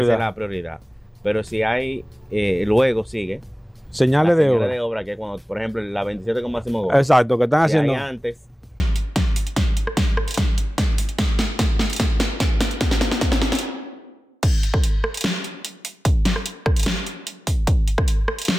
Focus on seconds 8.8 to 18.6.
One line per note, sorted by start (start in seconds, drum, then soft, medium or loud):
8.96 closed hi-hat medium
9.16 kick loud
9.16 snare medium
9.16 closed hi-hat medium
9.36 open hi-hat medium
9.47 closed hi-hat soft
9.56 kick medium
9.56 snare medium
9.56 closed hi-hat medium
9.77 closed hi-hat soft
9.87 cross-stick medium
9.97 kick loud
9.97 snare medium
9.97 closed hi-hat medium
10.17 cross-stick medium
10.28 closed hi-hat soft
10.31 closed hi-hat medium
10.34 kick loud
10.34 snare medium
10.34 closed hi-hat medium
10.37 closed hi-hat medium
10.58 closed hi-hat medium
10.78 kick loud
10.78 snare medium
10.78 closed hi-hat medium
10.98 open hi-hat medium
11.09 closed hi-hat soft
11.18 kick loud
11.18 snare medium
11.18 closed hi-hat medium
11.39 snare medium
11.39 closed hi-hat soft
11.59 kick loud
11.59 snare medium
11.59 closed hi-hat medium
11.79 snare medium
11.90 closed hi-hat soft
11.93 closed hi-hat medium
11.96 kick loud
11.96 snare medium
11.96 closed hi-hat medium
12.00 closed hi-hat medium
12.20 snare medium
12.20 closed hi-hat medium
12.40 kick loud
12.40 snare medium
12.40 closed hi-hat medium
12.61 snare medium
12.61 open hi-hat medium
12.71 closed hi-hat soft
12.81 kick loud
12.81 snare medium
12.81 closed hi-hat medium
12.91 snare medium
13.01 snare loud
13.01 closed hi-hat soft
13.11 snare medium
13.21 kick loud
13.21 snare medium
13.21 closed hi-hat medium
13.32 snare medium
13.42 snare medium
13.52 snare medium
13.52 closed hi-hat soft
13.55 closed hi-hat medium
13.59 closed hi-hat medium
14.43 kick loud
14.43 closed hi-hat medium
14.43 crash loud
14.63 closed hi-hat medium
14.74 kick loud
14.74 cross-stick medium
14.84 closed hi-hat medium
15.04 cross-stick medium
15.14 closed hi-hat medium
15.17 closed hi-hat medium
15.21 snare loud
15.21 closed hi-hat medium
15.44 closed hi-hat medium
15.65 closed hi-hat medium
15.85 open hi-hat medium
16.05 kick loud
16.05 closed hi-hat medium
16.25 snare medium
16.25 closed hi-hat medium
16.36 cross-stick medium
16.46 closed hi-hat medium
16.66 kick loud
16.66 cross-stick medium
16.76 closed hi-hat medium
16.79 closed hi-hat medium
16.83 snare loud
16.83 closed hi-hat medium
17.06 closed hi-hat medium
17.27 closed hi-hat medium
17.47 kick medium
17.47 open hi-hat medium
17.67 kick loud
17.67 closed hi-hat medium
17.88 closed hi-hat soft
17.98 kick loud
17.98 cross-stick medium
18.08 closed hi-hat medium
18.28 cross-stick medium
18.39 closed hi-hat soft
18.42 closed hi-hat medium
18.45 snare loud
18.45 closed hi-hat medium
18.48 closed hi-hat medium